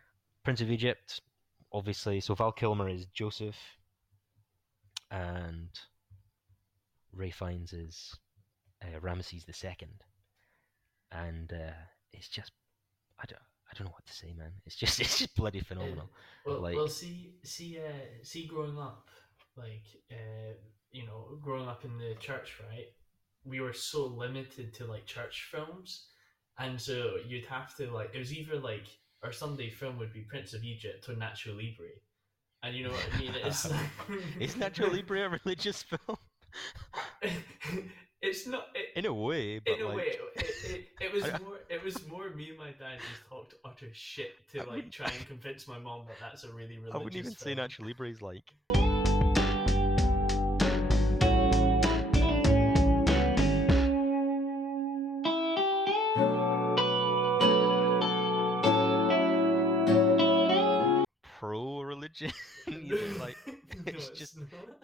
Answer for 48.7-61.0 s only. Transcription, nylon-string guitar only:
\new Staff \with { instrumentName = "Nylon-string guitar" } { \time 4/4 \key b \minor \tempo 4 = 97 <d b d'>2 <d b d'>4 <d fis b d'>4 | <a, e g cis' e'>2 <e g cis' e'>4 <e g cis' e'>4 | r1 | <b, fis a d'>2 <b, fis a d'>2 |
<a, fis cis' e'>2 <a, fis cis' e'>4. <cis gis b eis'>8 | }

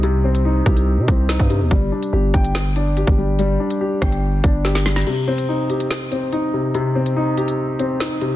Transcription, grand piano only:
\new Staff \with { instrumentName = "Grand piano" } { \time 4/4 \key c \minor \tempo 4 = 143 <c c' ees'>8 c'8 ees'8 g'4 c'8 ees'8 c8 | g8 d'8 g'8 g''4 d'8 g'8 g8 | g8 d'8 g'8 g''4 d'8 g'8 g8 | c8 c'8 ees'8 g'4 c'8 ees'8 c8 |
c8 c'8 ees'8 g'4 c'4 c8 | }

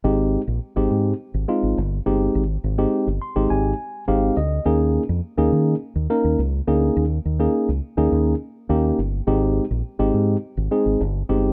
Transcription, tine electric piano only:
\new Staff \with { instrumentName = "Tine electric piano" } { \time 4/4 \key aes \major \tempo 4 = 104 << { r1 | r4. c'''8 aes''4 f''8 ees''8 | r1 | r1 |
r1 | } \\ { <aes c' ees' g'>8. r8 <aes c' ees' g'>8. r8 <aes c' ees' f'>8 r8 <aes c' ees' g'>8~ | <aes c' ees' g'>16 r8 <aes c' ees' g'>8 r8 <aes c' ees' g'>8. r8 <aes c' ees' g'>8 r8 | <bes des' ees' aes'>8. r8 <bes des' ees' aes'>8. r8 <bes des' ees' bes'>8 r8 <bes des' ees' aes'>8~ | <bes des' ees' aes'>16 r8 <bes des' ees' aes'>8 r8 <bes des' ees' aes'>8. r8 <bes des' ees' g'>8 r8 |
<aes c' ees' g'>8. r8 <aes c' ees' g'>8. r8 <aes c' ees' aes'>8 r8 <aes c' ees' g'>8 | } >> }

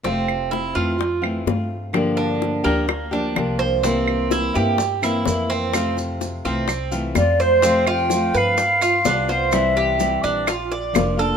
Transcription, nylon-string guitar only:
\new Staff \with { instrumentName = "Nylon-string guitar" } { \time 4/4 \key f \major \tempo 4 = 127 <c a c' f'>4. <e a c' f'>8 r8 <e a c' f'>8 <a c' f'>4 | <d f bes d' g'>4. <f bes d' g'>8 r8 <f bes d' g'>8 <f bes d' g'>4 | <c e bes c' e'>4. <e bes c' e'>8 r8 <e bes c' e'>8 <e bes c' e'>4 | <c a c' f'>4. <e a c' f'>8 r8 <e a c' f'>8 <a c' f'>4 |
<c f a c' f'>4 <f a c' f'>4 r4 <g b f'>8 <b f'>8 | <c e g c' e'>4 <e g c' e'>4 r4 <f bes d' f'>8 <bes d' f'>8 | }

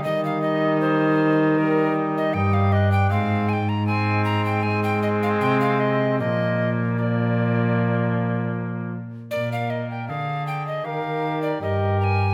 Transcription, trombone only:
\new Staff \with { instrumentName = "Trombone" } { \clef bass \time 4/4 \key bes \mixolydian \tempo 4 = 78 g2 g4 g4 | aes8 r8 aes4 aes2 | f4 f2~ f8 r8 | r2 bes'4 g'4 | }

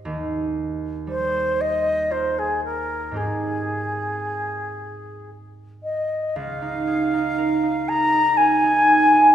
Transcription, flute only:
\new Staff \with { instrumentName = "Flute" } { \time 3/4 \key aes \major \tempo 4 = 58 r4 c''8 ees''8 c''16 aes'16 bes'8 | aes'2 r8 ees''8 | \key des \major f''4. bes''8 aes''4 | }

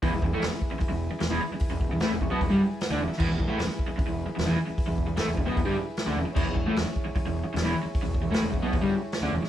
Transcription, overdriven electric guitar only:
\new Staff \with { instrumentName = "Overdriven electric guitar" } { \clef bass \time 4/4 \key e \mixolydian \tempo 4 = 152 <e, e>16 e,16 e,16 <a, a>16 e,16 r4 e,8 r16 e,16 <e, e>16 r8 | r16 e,8 e,16 <a, a>16 e,16 e,16 <b, b>16 e,16 <g, g>16 r8. <d d'>16 e,16 r16 | <e, e>16 e,16 e,16 <a, a>16 e,16 r4 e,8 r16 e,16 <e, e>16 r8 | r16 e,8 e,16 <a, a>16 e,16 e,16 <b, b>16 e,16 <g, g>16 r8. <d d'>16 e,16 r16 |
<e, e>16 e,16 e,16 <a, a>16 e,16 r4 e,8 r16 e,16 <e, e>16 r8 | r16 e,8 e,16 <a, a>16 e,16 e,16 <b, b>16 e,16 <g, g>16 r8. <d d'>16 e,16 r16 | }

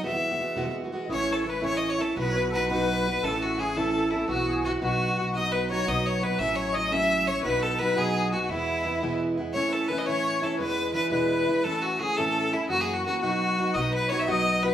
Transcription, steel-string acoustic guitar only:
\new Staff \with { instrumentName = "Steel-string acoustic guitar" } { \time 6/8 \key a \lydian \tempo 4. = 114 <e, b, e gis b fis'>16 <e gis b fis'>8 <e gis b fis'>16 <e gis b fis'>8 <e, b, e gis b fis'>16 <e gis b fis'>8 <e gis b fis'>16 <e gis b fis'>8 | <a, e a cis' e'>4 <e a cis' e'>8 <a, e a cis' e'>4 <a cis' e'>8 | <b, fis b dis' fis'>4 <fis b dis' fis'>8 <b, fis b dis' fis'>4 <b dis' fis'>8 | <a, e a cis' e'>4 <e a cis' e'>8 <a, e a cis' e'>4 <a cis' e'>8 |
<b, e b e' fis'>4 <e b e' fis'>8 <b, fis b dis' fis'>4 <b dis' fis'>8 | <b, fis b dis' fis'>4 <fis b dis' fis'>8 <b, fis b dis' fis'>4 <b dis' fis'>8 | <a, fis a cis' e'>4 <fis a cis' e'>8 <a, fis a cis' e'>4 <a cis' e'>8 | <b, fis b dis' fis'>4 <fis b dis' fis'>8 <b, fis b dis' fis'>4 <b dis' fis'>8 |
<e, b, e gis b e'>4 <e gis b e'>8 <e, b, e gis b e'>4 <e gis b e'>8 | <a, e a cis' e'>4 <e a cis' e'>8 <a, e a cis' e'>4 <a cis' e'>8 | <e, b, e gis d' e'>4 <e gis d' e'>8 <e, b, e gis d' e'>4 <e gis d' e'>8 | <a, e a cis' e'>4 <e a cis' e'>8 <a, e a cis' e'>4 <a cis' e'>8 |
<fis, cis e ais cis' fis'>4 <e ais cis' fis'>8 <b, fis b dis' fis'>4 <b dis' fis'>8 | <b, fis b dis' fis'>4 <fis b dis' fis'>8 <b, fis b dis' fis'>4 <b dis' fis'>8 | }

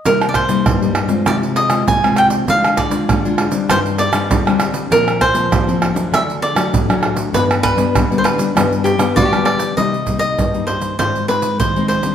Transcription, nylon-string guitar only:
\new Staff \with { instrumentName = "Nylon-string guitar" } { \time 4/4 \key g \phrygian \tempo 4 = 99 << { <g bes ees'>8 r16 <g bes ees'>8 <g bes ees'>8 <aes c' f'>4 <aes c' f'>8 <aes c' f'>8. | <aes d' f'>8 r16 <aes d' f'>8 <aes d' f'>8 <g c' d'>4 <g c' d'>8 <g c' d'>8. | <f bes c'>8 r16 <f bes c'>8 <f bes c'>8 <fis a d'>4 <fis a d'>8 <fis a d'>8. | <g b d'>8. <g b d'>8 <g b d'>8 <g b d'>16 <g b d'>8. <g b d'>8 <g b d'>8. |
\key c \minor <g bes ees'>16 r16 <g bes ees'>8. <g bes ees'>8. <aes c' ees'>16 r16 <aes c' ees'>8. <aes c' ees'>8 <g c' d'>16 | } \\ { c4 g,4 c4 c4 | d4 d4 g,4 d4 | bes,4 f,4 d4 a,4 | g,4 d4 g,4 d4 |
c4 g,4 aes,4 ees4 | } >> }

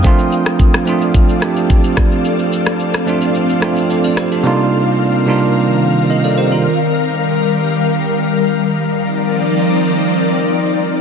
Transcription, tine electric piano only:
\new Staff \with { instrumentName = "Tine electric piano" } { \time 4/4 \key d \phrygian \tempo 4 = 109 << { r1 | r2. <c'' f''>16 <a' d''>16 <g' c''>16 <d' a'>16~ | <d' a'>16 r2 r8. <bes' ees''>16 <a' d''>16 <g' c''>16 <f' bes'>16~ | <f' bes'>16 r2. r8. |
r1 | } \\ { <f a c' d' f'>4 r8 <f a c' d' f'>4 <f a c' d' g'>4. | r4. <f a c' d' f'>4 <f a c' d' f'>4 r8 | <c g bes d' ees' f'>4 r8 <c g bes d' ees' f'>4 r4. | r1 |
r1 | } >> }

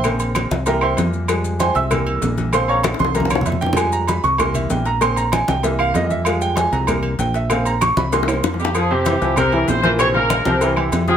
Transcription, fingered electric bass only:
\new Staff \with { instrumentName = "Fingered electric bass" } { \clef bass \time 4/4 \key c \phrygian \tempo 4 = 193 bes,,4. c,4. f,4~ | f,4. c,4. bes,,4~ | bes,,4. c,4. f,4~ | f,4. c,4. bes,,4~ |
bes,,4. c,4. f,4~ | f,4. c,4. bes,,4~ | bes,,4. c,4. f,4~ | f,4. c,4. bes,,4~ |
bes,,4. c,4. f,4 | }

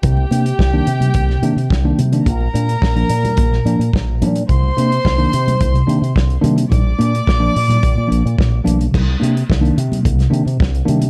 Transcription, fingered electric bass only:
\new Staff \with { instrumentName = "Fingered electric bass" } { \clef bass \time 4/4 \key c \minor \tempo 4 = 108 c,8 c8 c,8 c8 c,8 c16 c16 c,8 c8 | bes,,8 bes,8 bes,,8 bes,8 bes,,8 bes,16 bes,16 bes,,8 bes,8 | c,8 c8 c,8 c8 c,8 c16 c16 c,8 c8 | bes,,8 bes,8 bes,,8 bes,8 bes,,16 bes,16 bes,,16 bes,16 bes,,8 b,,8 |
c,8 c8 c,8 c8 c,8 c16 c16 c,8 c8 | }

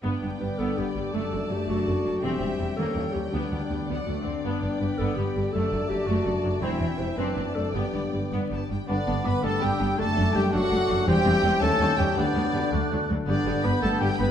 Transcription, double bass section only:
\new Staff \with { instrumentName = "Double bass section" } { \clef bass \time 6/8 \key g \major \tempo 4. = 109 g,,8 g,,8 g,,8 g,,8 g,,8 g,,8 | fis,,8 fis,,8 fis,,8 fis,,8 fis,,8 fis,,8 | e,,8 e,,8 e,,8 ees,8 ees,8 ees,8 | d,8 d,8 d,8 d,8 d,8 d,8 |
g,,8 g,,8 g,,8 g,,8 g,,8 g,,8 | fis,,8 fis,,8 fis,,8 fis,,8 fis,,8 fis,,8 | e,,8 e,,8 e,,8 fis,,8 fis,,8 fis,,8 | g,,8 g,,8 g,,8 g,,8 g,,8 g,,8 |
g,,8 g,,8 g,,8 g,,8 g,,8 g,,8 | fis,,8 fis,,8 fis,,8 fis,,8 fis,,8 fis,,8 | e,,8 e,,8 e,,8 ees,8 ees,8 ees,8 | d,8 d,8 d,8 d,8 d,8 d,8 |
g,,8 g,,8 g,,8 g,,8 g,,8 g,,8 | }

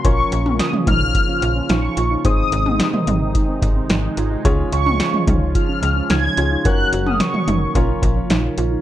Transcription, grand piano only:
\new Staff \with { instrumentName = "Grand piano" } { \time 4/4 \key bes \minor \tempo 4 = 109 <des' f' bes' des''>1 | <c' ees' aes' c''>1 | <des' f' aes' des''>2.~ <des' f' aes' des''>8 <des' f' aes' des''>8 | <des' ges' bes' des''>2 <des' f' bes' des''>2 | }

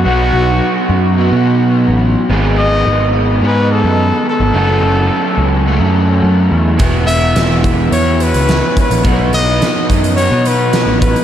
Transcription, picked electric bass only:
\new Staff \with { instrumentName = "Picked electric bass" } { \clef bass \time 4/4 \key b \mixolydian \tempo 4 = 107 b,,8 b,,8 r8 fis,8. b,4 a,,8 r16 | gis,,4 gis,,4 gis,8. fis,8 r8 gis,,16 | fis,,8 fis,,8 r8 cis,8. fis,8. fis,8 e,8 | e,,4 e,,4 e,8. cis,8 r8 ais,,16 |
b,,8 b,,8 r8 fis,8. b,4 a,,8 r16 | }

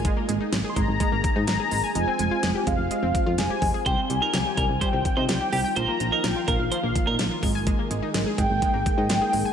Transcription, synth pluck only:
\new Staff \with { instrumentName = "Synth pluck" } { \time 4/4 \key aes \lydian \tempo 4 = 126 aes16 bes16 aes16 ees'16 aes16 aes'16 aes16 r16 aes16 bes16 r16 ees'16 aes16 aes'16 aes16 aes''16 | aes16 c'16 aes16 f'16 aes16 g'16 aes16 r16 aes16 c'16 r16 f'16 aes16 g'16 aes16 aes'16 | g16 c'16 g16 ees'16 g16 g'16 g16 r16 g16 c'16 r16 ees'16 g16 g'16 g16 g''16 | f16 bes16 f16 ees'16 f16 f'16 f16 r16 f16 bes16 r16 ees'16 f16 f'16 aes16 aes''16 |
aes16 bes16 aes16 ees'16 aes16 aes'16 aes16 r16 aes16 bes16 r16 ees'16 aes16 aes'16 aes16 aes''16 | }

